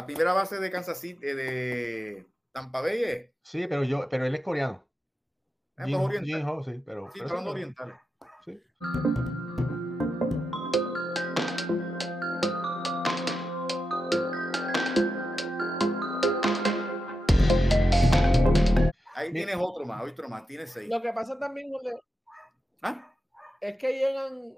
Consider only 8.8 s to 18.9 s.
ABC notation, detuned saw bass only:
X:1
M:4/4
L:1/16
Q:1/4=142
K:Fdor
V:1 name="Detuned saw bass" clef=bass
z16 | F,,,8- F,,,2 E,,,4- E,,, z | F,,,4- F,,, G,,,3 F,,,4 z4 | F,,,8- F,,,2 E,,,4- E,,, z |
F,,,4- F,,, G,,,3 F,,,4 z4 | F,,,8- F,,,2 E,,,4- E,,, z |]